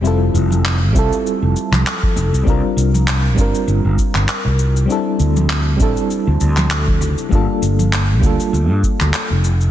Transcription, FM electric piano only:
X:1
M:4/4
L:1/8
Q:"Swing 16ths" 1/4=99
K:Gdor
V:1 name="FM electric piano"
[G,CEFA]3 [G,CEFA]4- [G,CEFA] | [G,CDFB]3 [G,CDFB]4- [G,CDFB] | [G,CDEA]3 [G,CDEA]4- [G,CDEA] | [G,B,DFA]3 [G,B,DFA]4 z |]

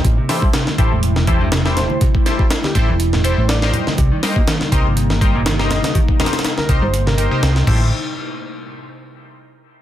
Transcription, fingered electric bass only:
X:1
M:4/4
L:1/16
Q:"Swing 16ths" 1/4=122
K:Am
V:1 name="Fingered electric bass" clef=bass
A,,, z4 z A,,, E,,,8 z | z6 A,,, E,,,4 A,,,3 z2 | C,, z4 z C,, G,,,8 z | z6 C,, G,,,4 z C,,2 A,,,2 |
z16 |]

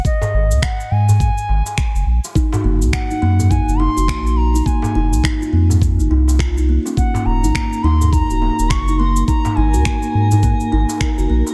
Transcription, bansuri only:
X:1
M:4/4
L:1/8
Q:"Swing 16ths" 1/4=104
K:Abmix
V:1 name="Bansuri"
e2 g a4 z | z2 g2 a c'2 b | a2 z6 | g b2 c' b2 d' c' |
b a6 z |]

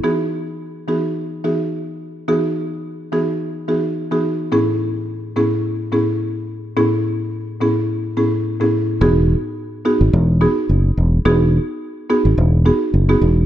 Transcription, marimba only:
X:1
M:4/4
L:1/16
Q:"Swing 16ths" 1/4=107
K:E
V:1 name="Marimba"
[E,B,DFG]4 z2 [E,B,DFG] z3 [E,B,DFG] z4 z | [E,B,DFG]4 z2 [E,B,DFG] z3 [E,B,DFG] z2 [E,B,DFG] z2 | [A,,B,CEG]4 z2 [A,,B,CEG] z3 [A,,B,CEG] z4 z | [A,,B,CEG]4 z2 [A,,B,CEG] z3 [A,,B,CEG] z2 [A,,B,CEG] z2 |
[B,DFG]4 z2 [B,DFG] z3 [B,DFG] z4 z | [B,DFG]4 z2 [B,DFG] z3 [B,DFG] z2 [B,DFG] z2 |]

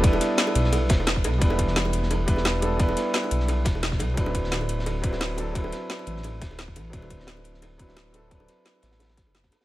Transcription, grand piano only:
X:1
M:4/4
L:1/8
Q:"Swing 16ths" 1/4=174
K:Dmix
V:1 name="Grand piano"
[G,B,DEB]4- [G,B,DEB] z3 | [G,B,DEB]4- [G,B,DEB] [G,B,DEB]2 [G,B,DEA] | [G,B,DEB]4- [G,B,DEB] z3 | [F,CDEB]4- [F,CDEB] [F,CDEB]2 [F,CDEA] |
[F,CDEB]4- [F,CDEB] z3 | [F,CDEB]4- [F,CDEB] [F,CDEB]2 [F,CDEA] | [F,CDEB]4- [F,CDEB] z3 |]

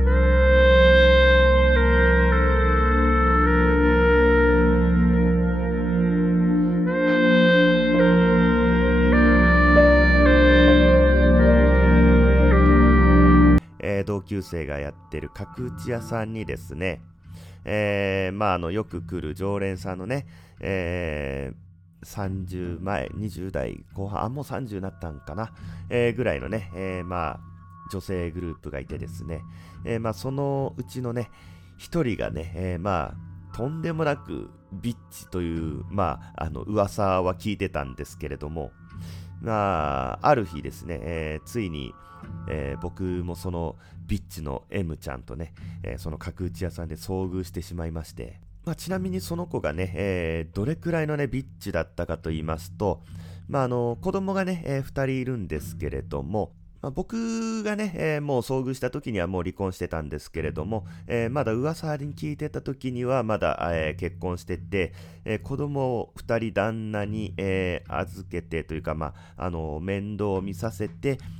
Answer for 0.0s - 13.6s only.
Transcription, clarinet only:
X:1
M:3/4
L:1/16
Q:1/4=53
K:Bb
V:1 name="Clarinet"
c6 B2 A4 | B6 z6 | c4 B4 d4 | c3 z B4 G4 |]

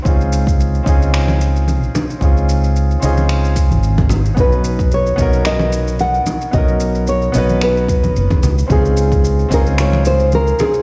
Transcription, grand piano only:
X:1
M:4/4
L:1/8
Q:"Swing 16ths" 1/4=111
K:C#dor
V:1 name="Grand piano"
[^B,CD^EG]3 [B,CDEG]4- [B,CDEG] | [^B,CD^EG]3 [B,CDEG]4- [B,CDEG] | [B,CDFB]3 [B,CDFA]4- [B,CDFA] | [B,CDFA]3 [B,CDFB]4 z |
[^B,CD^EG]3 [B,CDEG]4- [B,CDEG] |]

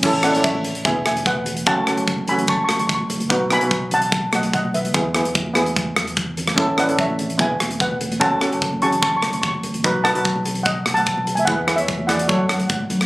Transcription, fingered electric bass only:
X:1
M:4/4
L:1/16
Q:1/4=147
K:F#m
V:1 name="Fingered electric bass" clef=bass
A,,,3 A,,,4- A,,, E,,,2 E,,,6 | F,,,3 F,,,6- F,,, F,,,6 | B,,,3 B,,,6- B,,, B,,,6 | E,,3 E,,6- E,, E,,6 |
A,,,3 A,,,4- A,,, E,,,2 E,,,6 | F,,,3 F,,,6- F,,, F,,,6 | B,,,3 B,,,6- B,,, B,,,6 | E,,3 E,,4- E,, F,,2 F,,2 G,,2 F,,2 |]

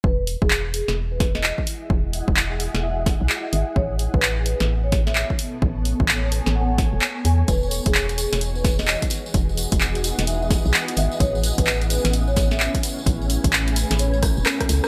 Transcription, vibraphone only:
X:1
M:4/4
L:1/16
Q:"Swing 16ths" 1/4=129
K:E
V:1 name="Vibraphone"
B z2 G z2 G z2 B z d z4 | z8 e z4 z e z | c z2 B z2 B z2 c z e z4 | z8 f z4 z g z |
B z2 G z2 G z2 B z d z4 | z8 e z4 z e z | c z2 B z2 B z2 c z e z4 | z8 c z4 z A z |]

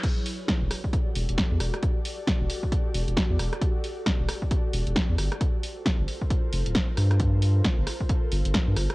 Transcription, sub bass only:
X:1
M:4/4
L:1/16
Q:"Swing 16ths" 1/4=134
K:Glyd
V:1 name="Sub bass" clef=bass
z4 z E,,, z4 E,,, E,,, z E,, E,,, z | z4 z E,,, z4 E,,, E,,, z E,, E,,, z | z4 z E,,, z4 E,,, E,,, z E,, G,,, z | z4 z G,,, z4 =F,,, D,,, z2 G,,2- |
G,,4 z G,,, z4 G,,, G,,, z G,, G,,, z |]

